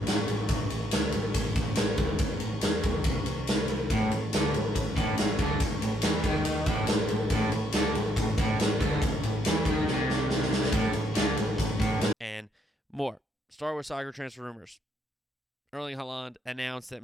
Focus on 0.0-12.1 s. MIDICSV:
0, 0, Header, 1, 6, 480
1, 0, Start_track
1, 0, Key_signature, 0, "minor"
1, 0, Tempo, 426743
1, 552, Time_signature, 4, 2, 24, 8
1, 13645, End_track
2, 0, Start_track
2, 0, Title_t, "Overdriven electric guitar"
2, 0, Program_c, 0, 29
2, 4404, Note_on_c, 0, 45, 105
2, 4627, Note_off_c, 0, 45, 0
2, 4641, Note_on_c, 0, 45, 65
2, 4829, Note_off_c, 0, 45, 0
2, 4880, Note_on_c, 0, 50, 96
2, 5105, Note_off_c, 0, 50, 0
2, 5109, Note_on_c, 0, 45, 72
2, 5304, Note_off_c, 0, 45, 0
2, 5341, Note_on_c, 0, 45, 74
2, 5539, Note_off_c, 0, 45, 0
2, 5582, Note_on_c, 0, 45, 103
2, 5804, Note_off_c, 0, 45, 0
2, 5817, Note_on_c, 0, 45, 68
2, 6018, Note_off_c, 0, 45, 0
2, 6065, Note_on_c, 0, 50, 98
2, 6302, Note_off_c, 0, 50, 0
2, 6549, Note_on_c, 0, 45, 71
2, 6744, Note_off_c, 0, 45, 0
2, 6788, Note_on_c, 0, 52, 95
2, 7024, Note_off_c, 0, 52, 0
2, 7034, Note_on_c, 0, 51, 99
2, 7507, Note_off_c, 0, 51, 0
2, 7513, Note_on_c, 0, 45, 95
2, 7726, Note_off_c, 0, 45, 0
2, 7739, Note_on_c, 0, 45, 65
2, 7938, Note_off_c, 0, 45, 0
2, 7987, Note_on_c, 0, 45, 66
2, 8182, Note_off_c, 0, 45, 0
2, 8231, Note_on_c, 0, 45, 105
2, 8455, Note_off_c, 0, 45, 0
2, 8469, Note_on_c, 0, 45, 71
2, 8663, Note_off_c, 0, 45, 0
2, 8724, Note_on_c, 0, 50, 96
2, 8946, Note_off_c, 0, 50, 0
2, 8950, Note_on_c, 0, 45, 71
2, 9144, Note_off_c, 0, 45, 0
2, 9193, Note_on_c, 0, 45, 71
2, 9385, Note_off_c, 0, 45, 0
2, 9432, Note_on_c, 0, 45, 98
2, 9665, Note_off_c, 0, 45, 0
2, 9678, Note_on_c, 0, 45, 64
2, 9868, Note_off_c, 0, 45, 0
2, 9904, Note_on_c, 0, 50, 105
2, 10141, Note_off_c, 0, 50, 0
2, 10398, Note_on_c, 0, 45, 68
2, 10587, Note_off_c, 0, 45, 0
2, 10631, Note_on_c, 0, 52, 106
2, 10865, Note_off_c, 0, 52, 0
2, 10871, Note_on_c, 0, 51, 99
2, 11104, Note_off_c, 0, 51, 0
2, 11127, Note_on_c, 0, 48, 99
2, 12051, Note_off_c, 0, 48, 0
2, 12056, Note_on_c, 0, 45, 101
2, 12282, Note_off_c, 0, 45, 0
2, 12295, Note_on_c, 0, 45, 69
2, 12495, Note_off_c, 0, 45, 0
2, 12536, Note_on_c, 0, 50, 97
2, 12776, Note_off_c, 0, 50, 0
2, 12794, Note_on_c, 0, 45, 76
2, 12984, Note_off_c, 0, 45, 0
2, 13010, Note_on_c, 0, 45, 68
2, 13211, Note_off_c, 0, 45, 0
2, 13263, Note_on_c, 0, 45, 94
2, 13489, Note_off_c, 0, 45, 0
2, 13502, Note_on_c, 0, 45, 67
2, 13645, Note_off_c, 0, 45, 0
2, 13645, End_track
3, 0, Start_track
3, 0, Title_t, "Picked electric bass"
3, 0, Program_c, 1, 34
3, 68, Note_on_c, 1, 33, 70
3, 293, Note_off_c, 1, 33, 0
3, 309, Note_on_c, 1, 33, 83
3, 534, Note_off_c, 1, 33, 0
3, 553, Note_on_c, 1, 33, 93
3, 776, Note_off_c, 1, 33, 0
3, 803, Note_on_c, 1, 33, 77
3, 1021, Note_off_c, 1, 33, 0
3, 1044, Note_on_c, 1, 38, 89
3, 1262, Note_off_c, 1, 38, 0
3, 1276, Note_on_c, 1, 33, 81
3, 1498, Note_off_c, 1, 33, 0
3, 1503, Note_on_c, 1, 33, 75
3, 1731, Note_off_c, 1, 33, 0
3, 1753, Note_on_c, 1, 33, 92
3, 1976, Note_off_c, 1, 33, 0
3, 1997, Note_on_c, 1, 33, 79
3, 2213, Note_off_c, 1, 33, 0
3, 2220, Note_on_c, 1, 38, 95
3, 2449, Note_off_c, 1, 38, 0
3, 2731, Note_on_c, 1, 33, 77
3, 2946, Note_off_c, 1, 33, 0
3, 2957, Note_on_c, 1, 40, 88
3, 3179, Note_off_c, 1, 40, 0
3, 3188, Note_on_c, 1, 39, 92
3, 3414, Note_off_c, 1, 39, 0
3, 3426, Note_on_c, 1, 36, 88
3, 4345, Note_off_c, 1, 36, 0
3, 4381, Note_on_c, 1, 33, 88
3, 4610, Note_off_c, 1, 33, 0
3, 4622, Note_on_c, 1, 33, 76
3, 4851, Note_off_c, 1, 33, 0
3, 4867, Note_on_c, 1, 38, 93
3, 5082, Note_off_c, 1, 38, 0
3, 5088, Note_on_c, 1, 33, 80
3, 5323, Note_off_c, 1, 33, 0
3, 5341, Note_on_c, 1, 33, 77
3, 5570, Note_off_c, 1, 33, 0
3, 5584, Note_on_c, 1, 33, 84
3, 5812, Note_off_c, 1, 33, 0
3, 5831, Note_on_c, 1, 33, 71
3, 6047, Note_off_c, 1, 33, 0
3, 6054, Note_on_c, 1, 38, 100
3, 6286, Note_off_c, 1, 38, 0
3, 6555, Note_on_c, 1, 33, 83
3, 6778, Note_off_c, 1, 33, 0
3, 6787, Note_on_c, 1, 40, 87
3, 7004, Note_off_c, 1, 40, 0
3, 7011, Note_on_c, 1, 39, 95
3, 7468, Note_off_c, 1, 39, 0
3, 7495, Note_on_c, 1, 33, 90
3, 7727, Note_off_c, 1, 33, 0
3, 7987, Note_on_c, 1, 33, 88
3, 8200, Note_off_c, 1, 33, 0
3, 8207, Note_on_c, 1, 33, 87
3, 8442, Note_off_c, 1, 33, 0
3, 8472, Note_on_c, 1, 33, 79
3, 8683, Note_off_c, 1, 33, 0
3, 8689, Note_on_c, 1, 38, 98
3, 8924, Note_off_c, 1, 38, 0
3, 8935, Note_on_c, 1, 33, 86
3, 9167, Note_off_c, 1, 33, 0
3, 9173, Note_on_c, 1, 33, 83
3, 9405, Note_off_c, 1, 33, 0
3, 9421, Note_on_c, 1, 33, 92
3, 9650, Note_off_c, 1, 33, 0
3, 9679, Note_on_c, 1, 33, 82
3, 9890, Note_off_c, 1, 33, 0
3, 9897, Note_on_c, 1, 38, 94
3, 10127, Note_off_c, 1, 38, 0
3, 10376, Note_on_c, 1, 33, 85
3, 10607, Note_off_c, 1, 33, 0
3, 10622, Note_on_c, 1, 40, 91
3, 10850, Note_off_c, 1, 40, 0
3, 10855, Note_on_c, 1, 39, 90
3, 11082, Note_off_c, 1, 39, 0
3, 11089, Note_on_c, 1, 36, 97
3, 12015, Note_off_c, 1, 36, 0
3, 12057, Note_on_c, 1, 33, 93
3, 12287, Note_off_c, 1, 33, 0
3, 12297, Note_on_c, 1, 33, 79
3, 12527, Note_off_c, 1, 33, 0
3, 12541, Note_on_c, 1, 38, 88
3, 12768, Note_off_c, 1, 38, 0
3, 12775, Note_on_c, 1, 33, 77
3, 13005, Note_off_c, 1, 33, 0
3, 13030, Note_on_c, 1, 33, 78
3, 13253, Note_off_c, 1, 33, 0
3, 13261, Note_on_c, 1, 33, 90
3, 13485, Note_off_c, 1, 33, 0
3, 13492, Note_on_c, 1, 33, 77
3, 13645, Note_off_c, 1, 33, 0
3, 13645, End_track
4, 0, Start_track
4, 0, Title_t, "Muted overdriven electric guitar strokes"
4, 6318, Note_on_c, 9, 29, 55
4, 6431, Note_off_c, 9, 29, 0
4, 10159, Note_on_c, 9, 29, 57
4, 10272, Note_off_c, 9, 29, 0
4, 13645, End_track
5, 0, Start_track
5, 0, Title_t, "Muted picked electric bass strokes"
5, 2465, Note_on_c, 9, 29, 40
5, 2577, Note_off_c, 9, 29, 0
5, 6291, Note_on_c, 9, 29, 42
5, 6404, Note_off_c, 9, 29, 0
5, 10142, Note_on_c, 9, 29, 38
5, 10254, Note_off_c, 9, 29, 0
5, 13645, End_track
6, 0, Start_track
6, 0, Title_t, "Drums"
6, 76, Note_on_c, 9, 51, 86
6, 94, Note_on_c, 9, 38, 106
6, 188, Note_off_c, 9, 51, 0
6, 206, Note_off_c, 9, 38, 0
6, 313, Note_on_c, 9, 51, 70
6, 426, Note_off_c, 9, 51, 0
6, 547, Note_on_c, 9, 51, 88
6, 551, Note_on_c, 9, 36, 106
6, 659, Note_off_c, 9, 51, 0
6, 664, Note_off_c, 9, 36, 0
6, 791, Note_on_c, 9, 51, 65
6, 903, Note_off_c, 9, 51, 0
6, 1027, Note_on_c, 9, 51, 99
6, 1045, Note_on_c, 9, 38, 110
6, 1139, Note_off_c, 9, 51, 0
6, 1157, Note_off_c, 9, 38, 0
6, 1263, Note_on_c, 9, 51, 70
6, 1376, Note_off_c, 9, 51, 0
6, 1512, Note_on_c, 9, 36, 85
6, 1512, Note_on_c, 9, 51, 101
6, 1624, Note_off_c, 9, 51, 0
6, 1625, Note_off_c, 9, 36, 0
6, 1750, Note_on_c, 9, 51, 72
6, 1753, Note_on_c, 9, 36, 100
6, 1862, Note_off_c, 9, 51, 0
6, 1865, Note_off_c, 9, 36, 0
6, 1974, Note_on_c, 9, 51, 96
6, 1992, Note_on_c, 9, 38, 112
6, 2086, Note_off_c, 9, 51, 0
6, 2104, Note_off_c, 9, 38, 0
6, 2221, Note_on_c, 9, 51, 72
6, 2228, Note_on_c, 9, 36, 101
6, 2334, Note_off_c, 9, 51, 0
6, 2341, Note_off_c, 9, 36, 0
6, 2459, Note_on_c, 9, 51, 93
6, 2470, Note_on_c, 9, 36, 101
6, 2571, Note_off_c, 9, 51, 0
6, 2582, Note_off_c, 9, 36, 0
6, 2698, Note_on_c, 9, 51, 73
6, 2811, Note_off_c, 9, 51, 0
6, 2939, Note_on_c, 9, 51, 96
6, 2957, Note_on_c, 9, 38, 113
6, 3051, Note_off_c, 9, 51, 0
6, 3069, Note_off_c, 9, 38, 0
6, 3187, Note_on_c, 9, 51, 68
6, 3191, Note_on_c, 9, 36, 103
6, 3300, Note_off_c, 9, 51, 0
6, 3304, Note_off_c, 9, 36, 0
6, 3419, Note_on_c, 9, 51, 94
6, 3429, Note_on_c, 9, 36, 101
6, 3531, Note_off_c, 9, 51, 0
6, 3541, Note_off_c, 9, 36, 0
6, 3665, Note_on_c, 9, 51, 67
6, 3777, Note_off_c, 9, 51, 0
6, 3906, Note_on_c, 9, 51, 86
6, 3924, Note_on_c, 9, 38, 106
6, 4018, Note_off_c, 9, 51, 0
6, 4036, Note_off_c, 9, 38, 0
6, 4138, Note_on_c, 9, 51, 60
6, 4251, Note_off_c, 9, 51, 0
6, 4387, Note_on_c, 9, 36, 91
6, 4388, Note_on_c, 9, 51, 79
6, 4499, Note_off_c, 9, 36, 0
6, 4501, Note_off_c, 9, 51, 0
6, 4628, Note_on_c, 9, 51, 61
6, 4740, Note_off_c, 9, 51, 0
6, 4867, Note_on_c, 9, 51, 97
6, 4885, Note_on_c, 9, 38, 115
6, 4980, Note_off_c, 9, 51, 0
6, 4998, Note_off_c, 9, 38, 0
6, 5109, Note_on_c, 9, 51, 65
6, 5221, Note_off_c, 9, 51, 0
6, 5348, Note_on_c, 9, 36, 85
6, 5349, Note_on_c, 9, 51, 90
6, 5460, Note_off_c, 9, 36, 0
6, 5462, Note_off_c, 9, 51, 0
6, 5584, Note_on_c, 9, 36, 94
6, 5595, Note_on_c, 9, 51, 67
6, 5697, Note_off_c, 9, 36, 0
6, 5707, Note_off_c, 9, 51, 0
6, 5821, Note_on_c, 9, 51, 92
6, 5839, Note_on_c, 9, 38, 113
6, 5933, Note_off_c, 9, 51, 0
6, 5951, Note_off_c, 9, 38, 0
6, 6060, Note_on_c, 9, 36, 102
6, 6060, Note_on_c, 9, 51, 71
6, 6172, Note_off_c, 9, 36, 0
6, 6172, Note_off_c, 9, 51, 0
6, 6300, Note_on_c, 9, 36, 97
6, 6300, Note_on_c, 9, 51, 92
6, 6412, Note_off_c, 9, 36, 0
6, 6412, Note_off_c, 9, 51, 0
6, 6546, Note_on_c, 9, 51, 69
6, 6659, Note_off_c, 9, 51, 0
6, 6767, Note_on_c, 9, 51, 103
6, 6785, Note_on_c, 9, 38, 111
6, 6879, Note_off_c, 9, 51, 0
6, 6897, Note_off_c, 9, 38, 0
6, 7015, Note_on_c, 9, 51, 73
6, 7016, Note_on_c, 9, 36, 102
6, 7128, Note_off_c, 9, 51, 0
6, 7129, Note_off_c, 9, 36, 0
6, 7254, Note_on_c, 9, 51, 90
6, 7366, Note_off_c, 9, 51, 0
6, 7492, Note_on_c, 9, 51, 68
6, 7496, Note_on_c, 9, 36, 104
6, 7605, Note_off_c, 9, 51, 0
6, 7609, Note_off_c, 9, 36, 0
6, 7726, Note_on_c, 9, 51, 88
6, 7744, Note_on_c, 9, 38, 110
6, 7839, Note_off_c, 9, 51, 0
6, 7857, Note_off_c, 9, 38, 0
6, 7969, Note_on_c, 9, 51, 65
6, 8081, Note_off_c, 9, 51, 0
6, 8210, Note_on_c, 9, 51, 87
6, 8214, Note_on_c, 9, 36, 99
6, 8322, Note_off_c, 9, 51, 0
6, 8327, Note_off_c, 9, 36, 0
6, 8456, Note_on_c, 9, 51, 60
6, 8568, Note_off_c, 9, 51, 0
6, 8688, Note_on_c, 9, 51, 92
6, 8706, Note_on_c, 9, 38, 118
6, 8801, Note_off_c, 9, 51, 0
6, 8819, Note_off_c, 9, 38, 0
6, 8945, Note_on_c, 9, 51, 60
6, 9057, Note_off_c, 9, 51, 0
6, 9183, Note_on_c, 9, 36, 85
6, 9188, Note_on_c, 9, 51, 81
6, 9295, Note_off_c, 9, 36, 0
6, 9301, Note_off_c, 9, 51, 0
6, 9423, Note_on_c, 9, 36, 103
6, 9425, Note_on_c, 9, 51, 71
6, 9536, Note_off_c, 9, 36, 0
6, 9537, Note_off_c, 9, 51, 0
6, 9668, Note_on_c, 9, 51, 85
6, 9686, Note_on_c, 9, 38, 107
6, 9781, Note_off_c, 9, 51, 0
6, 9799, Note_off_c, 9, 38, 0
6, 9904, Note_on_c, 9, 36, 104
6, 9916, Note_on_c, 9, 51, 73
6, 10017, Note_off_c, 9, 36, 0
6, 10029, Note_off_c, 9, 51, 0
6, 10142, Note_on_c, 9, 36, 105
6, 10149, Note_on_c, 9, 51, 86
6, 10255, Note_off_c, 9, 36, 0
6, 10262, Note_off_c, 9, 51, 0
6, 10386, Note_on_c, 9, 51, 68
6, 10498, Note_off_c, 9, 51, 0
6, 10626, Note_on_c, 9, 51, 105
6, 10644, Note_on_c, 9, 38, 108
6, 10739, Note_off_c, 9, 51, 0
6, 10757, Note_off_c, 9, 38, 0
6, 10858, Note_on_c, 9, 36, 98
6, 10865, Note_on_c, 9, 51, 70
6, 10971, Note_off_c, 9, 36, 0
6, 10977, Note_off_c, 9, 51, 0
6, 11109, Note_on_c, 9, 38, 59
6, 11222, Note_off_c, 9, 38, 0
6, 11360, Note_on_c, 9, 38, 73
6, 11473, Note_off_c, 9, 38, 0
6, 11590, Note_on_c, 9, 38, 81
6, 11703, Note_off_c, 9, 38, 0
6, 11729, Note_on_c, 9, 38, 71
6, 11841, Note_off_c, 9, 38, 0
6, 11841, Note_on_c, 9, 38, 92
6, 11954, Note_off_c, 9, 38, 0
6, 11960, Note_on_c, 9, 38, 88
6, 12062, Note_on_c, 9, 36, 100
6, 12062, Note_on_c, 9, 51, 83
6, 12073, Note_off_c, 9, 38, 0
6, 12175, Note_off_c, 9, 36, 0
6, 12175, Note_off_c, 9, 51, 0
6, 12296, Note_on_c, 9, 51, 68
6, 12408, Note_off_c, 9, 51, 0
6, 12543, Note_on_c, 9, 51, 93
6, 12561, Note_on_c, 9, 38, 120
6, 12656, Note_off_c, 9, 51, 0
6, 12674, Note_off_c, 9, 38, 0
6, 12793, Note_on_c, 9, 51, 69
6, 12905, Note_off_c, 9, 51, 0
6, 13029, Note_on_c, 9, 36, 88
6, 13040, Note_on_c, 9, 51, 92
6, 13141, Note_off_c, 9, 36, 0
6, 13153, Note_off_c, 9, 51, 0
6, 13270, Note_on_c, 9, 36, 93
6, 13289, Note_on_c, 9, 51, 70
6, 13382, Note_off_c, 9, 36, 0
6, 13402, Note_off_c, 9, 51, 0
6, 13512, Note_on_c, 9, 51, 90
6, 13530, Note_on_c, 9, 38, 113
6, 13625, Note_off_c, 9, 51, 0
6, 13643, Note_off_c, 9, 38, 0
6, 13645, End_track
0, 0, End_of_file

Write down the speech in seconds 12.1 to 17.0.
and more. Start with soccer transfer rumors. Erling Haaland announced that